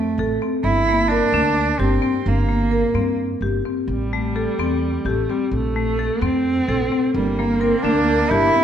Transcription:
0.00 0.42 A3 medium
0.18 0.36 A1 medium
0.18 0.33 A4 medium
0.42 0.56 C4 medium
0.63 1.20 G1 medium
0.63 1.10 E4 loud
0.89 1.02 A#3 medium
1.08 1.81 D4 loud
1.08 1.25 A#4 medium
1.33 1.70 D2 medium
1.33 1.62 D4 medium
1.79 1.98 G1 medium
1.79 2.29 C4 medium
1.79 1.94 G4 medium
2.02 2.17 C4 medium
2.26 2.82 G1 medium
2.26 3.20 A#3 medium
2.49 2.63 A#3 medium
2.71 2.86 A#4 medium
2.94 3.32 G2 medium
2.94 3.24 C4 medium
3.41 3.60 G1 medium
3.41 3.57 G4 medium
3.65 3.80 C4 medium
3.88 4.45 A1 medium
3.88 5.09 G3 medium
4.13 4.28 A3 medium
4.36 4.51 A4 medium
4.59 4.97 E2 medium
4.59 4.89 C4 medium
5.05 5.24 A1 medium
5.05 5.32 A3 medium
5.05 5.20 G4 medium
5.29 5.53 G3 medium
5.29 5.44 C4 medium
5.51 6.08 A#1 medium
5.51 6.25 A3 loud
5.76 5.90 A3 medium
5.99 6.14 A4 medium
6.21 6.59 F2 medium
6.21 6.51 C4 medium
6.21 7.14 C4 loud
6.68 6.87 A#1 medium
6.68 6.83 A4 medium
6.92 7.06 C4 medium
7.14 7.71 G1 medium
7.14 7.41 G3 medium
7.14 8.63 A#3 loud
7.39 7.53 A#3 medium
7.39 7.61 A#3 medium
7.60 7.84 C4 medium
7.60 7.75 A#4 medium
7.83 8.21 D2 medium
7.83 8.31 D4 loud
7.83 8.13 D4 medium
8.30 8.50 G1 medium
8.30 8.63 E4 loud
8.30 8.45 G4 medium
8.54 8.63 C4 medium

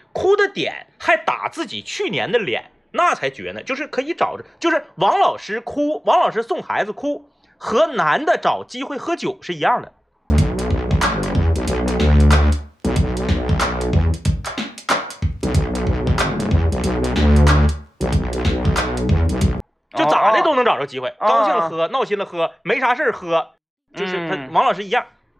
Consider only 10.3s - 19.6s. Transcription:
10.38 11.33 B1 loud
10.38 kick loud
10.38 closed hi-hat medium
10.59 closed hi-hat medium
10.70 kick medium
10.91 kick loud
11.02 clap loud
11.02 closed hi-hat medium
11.23 closed hi-hat soft
11.35 11.52 E2 medium
11.35 kick loud
11.55 11.65 B1 medium
11.55 closed hi-hat soft
11.67 11.97 B1 loud
11.67 closed hi-hat medium
11.88 closed hi-hat soft
11.99 12.49 D2 loud
11.99 snare soft
12.20 closed hi-hat soft
12.32 clap loud
12.32 closed hi-hat medium
12.52 closed hi-hat medium
12.84 13.27 B1 medium
12.84 closed hi-hat soft
12.96 kick loud
12.96 closed hi-hat medium
13.17 closed hi-hat soft
13.29 13.91 B1 loud
13.29 kick medium
13.29 snare soft
13.49 kick loud
13.61 clap loud
13.61 closed hi-hat medium
13.81 closed hi-hat soft
13.93 14.10 E2 loud
13.93 kick loud
14.14 closed hi-hat soft
14.25 kick loud
14.25 closed hi-hat medium
14.46 clap soft
14.46 closed hi-hat soft
14.58 snare soft
14.78 closed hi-hat soft
14.90 clap loud
14.90 snare soft
14.90 closed hi-hat medium
15.10 closed hi-hat medium
15.22 kick medium
15.43 15.53 B1 medium
15.43 closed hi-hat soft
15.55 16.49 B1 loud
15.55 kick loud
15.55 closed hi-hat medium
15.75 closed hi-hat medium
15.87 kick medium
16.07 kick loud
16.19 clap loud
16.19 closed hi-hat medium
16.40 closed hi-hat soft
16.51 16.68 E2 loud
16.51 kick loud
16.72 16.81 B1 loud
16.72 closed hi-hat soft
16.83 17.14 B1 medium
16.83 closed hi-hat medium
17.04 closed hi-hat soft
17.16 17.65 D2 loud
17.16 snare soft
17.36 closed hi-hat soft
17.48 clap loud
17.48 closed hi-hat medium
17.69 closed hi-hat medium
18.00 18.43 B1 medium
18.00 closed hi-hat soft
18.13 kick loud
18.13 closed hi-hat medium
18.33 closed hi-hat medium
18.45 19.07 B1 loud
18.45 kick medium
18.45 snare soft
18.65 kick loud
18.77 clap loud
18.77 closed hi-hat medium
18.97 closed hi-hat medium
19.09 19.26 E2 medium
19.09 kick loud
19.29 19.39 B1 loud
19.29 closed hi-hat soft
19.41 19.60 B1 loud
19.41 kick loud
19.41 closed hi-hat medium

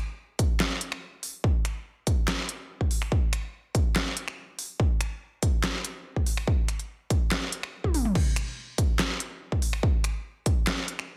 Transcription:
0.39 kick loud
0.39 closed hi-hat medium
0.60 snare loud
0.60 clap medium
0.81 closed hi-hat medium
0.92 finger snap medium
1.23 open hi-hat medium
1.44 kick loud
1.65 finger snap medium
1.65 closed hi-hat medium
2.07 kick loud
2.07 closed hi-hat medium
2.28 finger snap medium
2.28 snare loud
2.28 clap medium
2.49 closed hi-hat medium
2.81 kick medium
2.91 open hi-hat medium
3.02 finger snap medium
3.12 kick loud
3.33 finger snap medium
3.33 closed hi-hat medium
3.75 kick loud
3.75 closed hi-hat medium
3.96 snare loud
3.96 clap medium
4.17 closed hi-hat medium
4.28 finger snap medium
4.59 open hi-hat loud
4.80 kick loud
5.01 finger snap medium
5.01 closed hi-hat medium
5.43 kick loud
5.43 closed hi-hat medium
5.64 finger snap medium
5.64 snare loud
5.64 clap medium
5.85 closed hi-hat medium
6.16 kick medium
6.26 open hi-hat loud
6.37 finger snap medium
6.47 kick loud
6.68 finger snap medium
6.68 closed hi-hat medium
6.79 closed hi-hat soft
7.10 kick loud
7.10 closed hi-hat medium
7.31 snare loud
7.31 clap medium
7.52 closed hi-hat medium
7.63 finger snap medium
7.84 kick medium
7.84 high tom medium
7.94 open hi-hat medium
7.94 mid tom medium
8.05 mid tom medium
8.15 kick loud
8.15 crash medium
8.36 finger snap medium
8.36 closed hi-hat medium
8.78 kick loud
8.78 closed hi-hat medium
8.99 finger snap medium
8.99 snare loud
8.99 clap medium
9.20 closed hi-hat medium
9.52 kick medium
9.62 open hi-hat medium
9.73 finger snap medium
9.83 kick loud
10.04 finger snap medium
10.04 closed hi-hat medium
10.46 kick loud
10.46 closed hi-hat medium
10.67 snare loud
10.67 clap medium
10.88 closed hi-hat medium
10.99 finger snap medium

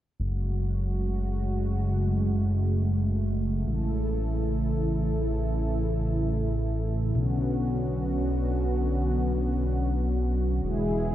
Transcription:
0.20 3.65 F#1 medium
0.20 3.64 C#3 medium
0.20 3.64 F#3 medium
0.20 3.64 G#3 medium
0.20 7.11 A3 medium
0.20 3.64 F#4 medium
3.67 7.13 A1 medium
3.67 7.12 C#3 medium
3.67 7.12 E3 medium
3.67 7.12 E4 medium
3.67 7.12 A4 medium
7.15 10.61 B1 medium
7.15 10.60 D3 medium
7.15 10.60 F#3 medium
7.15 10.60 B3 medium
7.15 10.60 C#4 medium
7.15 10.60 F#4 medium
10.63 11.14 E1 medium
10.63 11.14 B2 medium
10.63 11.14 E3 medium
10.63 11.14 G#3 medium
10.63 11.14 E4 medium
10.63 11.14 G#4 medium

